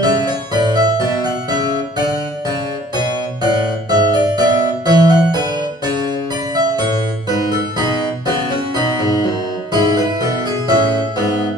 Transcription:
0.03 0.33 C#3 medium
0.03 0.27 E5 medium
0.03 0.33 A5 medium
0.27 0.51 C#5 medium
0.52 0.81 A2 medium
0.52 0.75 D5 medium
0.52 0.81 B5 medium
0.76 1.47 E5 medium
1.00 1.30 B2 medium
1.00 1.23 A5 medium
1.24 1.47 F#5 medium
1.48 1.78 C#3 medium
1.48 1.78 E5 medium
1.96 2.26 D3 medium
1.96 2.90 D5 medium
1.96 2.26 F#5 medium
2.45 2.75 C#3 medium
2.45 2.75 A5 medium
2.93 3.23 B2 medium
2.93 3.23 C#5 medium
2.93 3.23 G#5 medium
3.41 3.71 A2 medium
3.41 3.71 D5 medium
3.41 3.71 F#5 medium
3.89 4.19 G#2 medium
3.89 4.19 E5 medium
4.14 4.37 D5 medium
4.38 4.68 B2 medium
4.38 4.68 D5 medium
4.38 4.68 E5 medium
4.86 5.16 E3 medium
4.86 5.16 C#5 medium
4.86 5.09 E5 medium
5.10 5.33 F#5 medium
5.34 5.64 D3 medium
5.34 5.64 B4 medium
5.34 5.64 G#5 medium
5.82 6.76 C#3 medium
5.82 6.13 C#5 medium
5.82 6.13 A5 medium
6.31 6.54 D5 medium
6.31 6.61 B5 medium
6.55 6.79 E5 medium
6.78 7.09 A2 medium
6.78 7.09 C#5 medium
6.78 7.74 C#6 medium
7.27 7.58 G#2 medium
7.27 7.51 B4 medium
7.52 7.76 A4 medium
7.76 8.07 B2 medium
7.76 8.07 D#4 medium
7.76 8.07 G#4 medium
7.76 8.07 B5 medium
8.26 8.56 C#3 medium
8.26 8.49 B3 medium
8.26 9.68 F#4 medium
8.26 8.56 A5 medium
8.50 8.74 C#4 medium
8.74 8.98 B2 medium
8.74 9.69 D#4 medium
8.74 9.69 B5 medium
8.99 9.23 G#2 medium
9.24 9.54 F#2 medium
9.72 10.02 G#2 medium
9.72 10.65 E4 medium
9.72 9.95 G#4 medium
9.72 10.65 B5 medium
9.97 10.20 B4 medium
10.21 10.50 B2 medium
10.21 10.43 A4 medium
10.46 11.57 G#4 medium
10.68 10.98 A2 medium
10.68 10.98 C#4 medium
10.68 11.57 E5 medium
11.16 11.46 G#2 medium
11.16 11.45 B3 medium

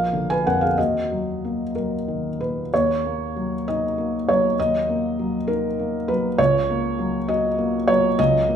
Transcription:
0.00 0.73 A#1 medium
0.00 0.32 F3 soft
0.00 0.26 A#4 medium
0.00 0.29 F5 medium
0.13 0.65 D3 soft
0.30 0.45 B4 medium
0.30 0.45 G#5 medium
0.47 0.79 F2 soft
0.47 0.61 A#4 medium
0.47 0.62 F#5 medium
0.61 0.77 G#4 medium
0.61 0.78 F5 medium
0.78 2.68 D#2 soft
0.78 1.71 F#4 soft
0.78 1.75 D#5 medium
1.11 1.62 F#3 soft
1.45 1.95 A#3 soft
1.75 2.27 F#3 soft
1.75 2.40 A#4 medium
2.08 2.59 D#3 soft
2.41 2.72 A#2 soft
2.41 2.72 B4 medium
2.74 4.54 D#2 medium
2.74 3.67 C#5 medium
3.06 3.55 A#3 soft
3.36 3.85 F#3 soft
3.68 4.16 D#4 soft
3.68 4.28 D#5 medium
3.98 4.46 A#3 soft
4.29 4.77 F#3 soft
4.29 4.58 C#5 medium
4.59 6.36 D#2 medium
4.59 5.49 D#5 medium
4.90 5.37 A#3 soft
5.19 5.67 F#3 soft
5.48 5.96 D#4 soft
5.48 6.08 A#4 medium
5.79 6.27 A#3 soft
6.08 6.38 F#3 medium
6.08 6.38 B4 medium
6.38 8.14 C#2 medium
6.38 7.28 C#5 loud
6.70 7.17 A#3 soft
6.99 7.46 F#3 soft
7.28 7.76 F#4 soft
7.28 7.88 D#5 medium
7.58 8.06 A#3 soft
7.88 8.36 F#3 medium
7.88 8.18 C#5 loud
8.19 8.56 C#2 medium
8.19 8.56 D#5 loud
8.48 8.56 A#3 medium

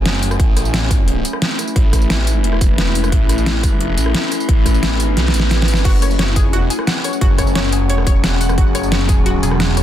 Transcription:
0.00 0.38 F#1 loud
0.00 0.36 F#3 medium
0.00 5.85 A3 medium
0.00 0.36 C#4 medium
0.00 0.38 C#4 medium
0.00 1.13 F#4 medium
0.00 0.36 G#4 medium
0.00 1.19 F#5 medium
0.06 snare loud
0.06 closed hi-hat medium
0.23 open hi-hat medium
0.23 tambourine medium
0.31 cross-stick medium
0.31 tambourine soft
0.40 1.23 A1 medium
0.40 5.81 A3 medium
0.40 9.83 C#4 medium
0.40 5.81 E4 medium
0.40 5.81 B4 medium
0.40 kick loud
0.40 closed hi-hat medium
0.53 6.43 E4 medium
0.53 cross-stick soft
0.53 closed hi-hat medium
0.53 tambourine medium
0.65 tambourine soft
0.74 snare loud
0.74 closed hi-hat medium
0.91 6.60 E5 medium
0.91 kick loud
0.91 closed hi-hat medium
0.91 tambourine medium
1.08 closed hi-hat medium
1.25 closed hi-hat medium
1.25 tambourine medium
1.33 cross-stick soft
1.42 snare loud
1.42 closed hi-hat medium
1.59 cross-stick soft
1.59 open hi-hat medium
1.59 tambourine medium
1.68 tambourine soft
1.76 2.60 A1 loud
1.76 kick loud
1.76 closed hi-hat medium
1.93 kick medium
1.93 cross-stick soft
1.93 closed hi-hat medium
1.93 tambourine medium
2.02 tambourine soft
2.10 snare loud
2.10 closed hi-hat medium
2.27 closed hi-hat medium
2.27 tambourine medium
2.44 closed hi-hat medium
2.53 cross-stick soft
2.61 3.11 E1 loud
2.61 kick loud
2.61 closed hi-hat loud
2.61 tambourine medium
2.78 snare loud
2.78 closed hi-hat medium
2.95 open hi-hat medium
2.95 tambourine medium
3.04 cross-stick medium
3.04 tambourine soft
3.12 3.96 A1 loud
3.12 kick loud
3.12 closed hi-hat medium
3.29 cross-stick soft
3.29 closed hi-hat loud
3.29 tambourine medium
3.38 tambourine soft
3.46 snare loud
3.46 closed hi-hat medium
3.63 kick loud
3.63 closed hi-hat loud
3.63 tambourine medium
3.81 closed hi-hat medium
3.97 4.13 A1 loud
3.97 closed hi-hat loud
3.97 tambourine medium
4.06 cross-stick soft
4.15 snare loud
4.15 closed hi-hat medium
4.32 cross-stick soft
4.32 open hi-hat medium
4.32 tambourine medium
4.40 tambourine soft
4.49 4.64 A1 loud
4.49 kick loud
4.49 closed hi-hat medium
4.66 5.15 A1 loud
4.66 kick medium
4.66 cross-stick soft
4.66 closed hi-hat medium
4.66 tambourine medium
4.74 tambourine soft
4.83 snare loud
4.83 closed hi-hat medium
5.00 closed hi-hat loud
5.00 tambourine medium
5.17 5.33 B1 loud
5.17 snare medium
5.17 closed hi-hat medium
5.28 snare medium
5.34 5.84 A1 loud
5.34 closed hi-hat loud
5.34 tambourine medium
5.40 snare medium
5.51 snare loud
5.51 closed hi-hat medium
5.51 tambourine soft
5.62 snare medium
5.68 open hi-hat medium
5.68 tambourine medium
5.74 snare loud
5.74 tambourine soft
5.85 6.44 F#1 loud
5.85 9.83 F#3 medium
5.85 8.55 C#4 medium
5.85 5.92 F#4 loud
5.85 9.83 G#4 loud
5.85 kick loud
5.85 closed hi-hat medium
5.85 crash medium
6.02 9.83 F#4 loud
6.02 6.14 C#5 medium
6.02 cross-stick soft
6.02 closed hi-hat medium
6.02 tambourine medium
6.11 tambourine soft
6.15 9.83 A3 medium
6.15 9.83 F#5 medium
6.19 6.26 C#5 medium
6.19 snare loud
6.19 closed hi-hat medium
6.36 6.52 G#4 medium
6.36 kick loud
6.36 closed hi-hat medium
6.36 tambourine medium
6.44 6.69 F1 loud
6.53 6.69 F#4 loud
6.53 closed hi-hat medium
6.70 6.86 G#4 medium
6.70 closed hi-hat loud
6.70 tambourine medium
6.79 cross-stick medium
6.87 7.03 F#5 medium
6.87 snare loud
6.87 closed hi-hat medium
7.04 7.16 C#5 medium
7.04 cross-stick soft
7.04 open hi-hat medium
7.04 tambourine medium
7.13 tambourine soft
7.21 7.80 F#1 loud
7.21 7.28 F#4 loud
7.21 kick loud
7.21 closed hi-hat medium
7.38 7.50 C#5 medium
7.38 kick medium
7.38 cross-stick soft
7.38 closed hi-hat loud
7.38 tambourine medium
7.47 tambourine soft
7.55 7.67 C#5 medium
7.55 snare loud
7.55 closed hi-hat medium
7.73 7.89 G#4 medium
7.73 closed hi-hat loud
7.73 tambourine medium
7.80 8.05 F1 loud
7.90 8.01 C#5 medium
7.90 closed hi-hat medium
7.98 cross-stick soft
8.07 8.56 E1 loud
8.07 8.14 C#5 loud
8.07 kick loud
8.07 closed hi-hat medium
8.07 tambourine medium
8.24 8.40 F#5 medium
8.24 snare loud
8.24 closed hi-hat medium
8.41 8.48 F#5 medium
8.41 open hi-hat medium
8.41 tambourine medium
8.49 cross-stick medium
8.49 tambourine soft
8.58 9.42 F#1 loud
8.58 9.83 B3 medium
8.58 8.65 F#4 loud
8.58 kick loud
8.58 closed hi-hat medium
8.75 8.87 C#5 medium
8.75 cross-stick soft
8.75 closed hi-hat loud
8.75 tambourine medium
8.83 tambourine soft
8.92 8.99 C#5 medium
8.92 snare loud
8.92 closed hi-hat medium
9.09 9.25 G#4 medium
9.09 kick loud
9.09 closed hi-hat medium
9.09 tambourine medium
9.26 9.42 F#4 loud
9.26 closed hi-hat medium
9.43 9.83 E1 loud
9.43 9.59 G#4 medium
9.43 closed hi-hat medium
9.43 tambourine medium
9.52 cross-stick soft
9.60 9.76 F#5 medium
9.60 snare loud
9.60 closed hi-hat medium
9.77 9.83 C#5 medium
9.77 cross-stick soft
9.77 open hi-hat medium
9.77 tambourine medium

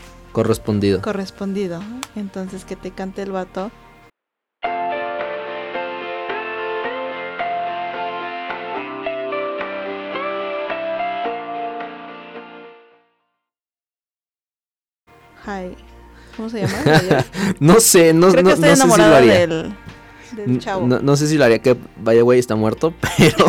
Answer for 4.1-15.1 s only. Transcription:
4.64 5.10 F1 medium
4.64 6.01 F2 medium
4.64 4.92 F3 medium
4.64 4.92 C4 medium
4.64 4.93 F4 medium
4.64 4.92 A4 medium
4.64 4.93 F5 medium
4.64 cajon bass loud
4.91 6.28 F3 medium
4.91 5.44 A4 soft
4.91 5.70 D5 loud
4.91 cajon slap soft
4.95 5.47 C4 soft
4.95 5.45 F4 soft
5.19 6.09 C2 medium
5.19 6.29 A3 medium
5.19 cajon slap loud
5.45 6.02 C4 medium
5.45 5.73 C4 soft
5.45 5.73 F4 soft
5.45 5.73 A4 soft
5.45 cajon slap soft
5.73 6.01 F3 medium
5.73 6.01 C4 medium
5.73 6.00 F4 medium
5.73 6.57 F4 medium
5.73 5.99 A4 medium
5.73 6.31 C5 medium
5.73 cajon bass medium
5.73 cajon slap soft
6.01 7.66 C4 medium
6.01 6.28 C4 soft
6.01 6.28 F4 soft
6.01 6.28 A4 medium
6.28 6.73 F1 medium
6.28 6.82 F3 medium
6.28 7.37 A3 medium
6.28 6.84 C4 medium
6.28 6.83 F4 medium
6.28 6.80 A4 medium
6.28 6.83 A4 medium
6.28 cajon slap loud
6.56 7.92 F4 medium
6.56 cajon slap soft
6.83 7.29 F1 medium
6.83 8.21 F2 medium
6.83 7.11 F3 medium
6.83 7.11 C4 medium
6.83 7.10 F4 medium
6.83 7.09 A4 medium
6.83 7.41 C5 medium
6.83 cajon bass loud
7.10 8.49 F3 medium
7.10 7.68 C4 soft
7.10 7.66 F4 soft
7.10 7.65 A4 soft
7.39 8.28 C2 medium
7.39 8.48 A3 medium
7.39 8.73 F5 medium
7.39 cajon slap loud
7.66 8.20 C4 medium
7.66 7.92 C4 soft
7.66 7.92 F4 soft
7.66 7.94 A4 soft
7.66 cajon slap soft
7.93 8.21 F3 medium
7.93 8.21 C4 medium
7.93 8.76 F4 medium
7.93 8.20 F4 medium
7.93 8.19 A4 medium
7.93 cajon bass medium
8.20 8.76 C4 medium
8.20 8.48 C4 medium
8.20 8.48 F4 medium
8.20 8.48 A4 medium
8.20 cajon slap soft
8.48 8.71 B1 medium
8.48 8.76 F3 medium
8.48 8.76 A3 medium
8.48 8.75 C4 medium
8.48 8.75 F4 medium
8.48 8.74 A4 medium
8.48 cajon slap loud
8.74 9.44 C2 loud
8.74 9.01 C3 medium
8.74 9.87 G3 medium
8.74 9.87 D4 medium
8.74 9.86 E4 medium
8.74 9.84 G4 medium
8.74 cajon bass medium
8.78 9.87 C3 medium
9.03 10.41 C3 medium
9.03 9.32 E5 medium
9.03 cajon slap soft
9.31 10.69 E3 medium
9.31 10.14 D5 medium
9.31 cajon slap soft
9.58 10.49 G2 medium
9.58 10.70 G3 medium
9.58 cajon slap loud
9.85 10.41 D4 medium
9.85 10.11 D4 soft
9.85 10.12 E4 soft
9.85 10.12 G4 medium
9.85 cajon slap soft
10.11 10.40 C3 medium
10.11 10.40 G3 medium
10.11 10.40 D4 medium
10.11 10.39 E4 medium
10.11 10.97 E4 medium
10.11 10.38 G4 medium
10.11 cajon bass medium
10.11 cajon slap soft
10.15 10.66 D5 medium
10.40 10.67 D4 soft
10.40 12.08 D4 medium
10.40 10.67 E4 soft
10.40 10.68 G4 soft
10.40 cajon slap soft
10.67 11.14 C2 medium
10.67 11.23 G3 medium
10.67 11.24 D4 medium
10.67 11.24 E4 medium
10.67 11.25 G4 medium
10.67 cajon slap loud
10.71 11.25 G3 medium
10.71 10.96 E5 medium
10.97 11.25 E4 medium
10.97 13.16 F5 medium
10.97 cajon slap soft
11.23 11.70 A#1 medium
11.23 12.07 A#2 medium
11.23 12.64 A#2 medium
11.23 12.07 D3 medium
11.23 12.07 F3 medium
11.23 12.08 A#3 medium
11.23 12.07 D4 medium
11.23 12.07 A#4 medium
11.23 cajon bass loud
11.54 12.92 D3 medium
11.80 12.71 F2 medium
11.80 12.89 A#3 medium
11.80 cajon slap loud
12.08 12.34 F3 soft
12.08 12.34 A#3 soft
12.08 12.62 D4 medium
12.08 12.34 D4 soft
12.08 12.34 A#4 medium
12.34 12.63 A#2 medium
12.34 12.63 D3 medium
12.34 12.63 F3 medium
12.34 12.63 A#3 medium
12.34 12.63 D4 medium
12.34 13.18 F4 medium
12.34 12.62 A#4 medium
12.34 cajon bass medium
12.63 12.90 F3 soft
12.63 12.90 A#3 medium
12.63 13.47 D4 medium
12.63 12.91 D4 medium
12.63 12.91 A#4 medium
12.91 13.37 A#1 medium
12.91 13.47 F3 medium
12.91 13.46 A#3 medium
12.91 13.47 A#3 medium
12.91 13.47 D4 medium
12.91 13.48 A#4 medium
12.91 cajon slap soft
12.91 cajon slap medium
13.19 13.47 F4 medium
13.19 cajon bass medium
13.34 cajon bass medium

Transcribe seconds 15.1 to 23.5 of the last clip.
Hi. ¿Cómo se llama? No sé, no, Creo no, que estoy no sé si lo haría. del, del chavo. No, no sé si lo haría que vaya güey está muerto, pero...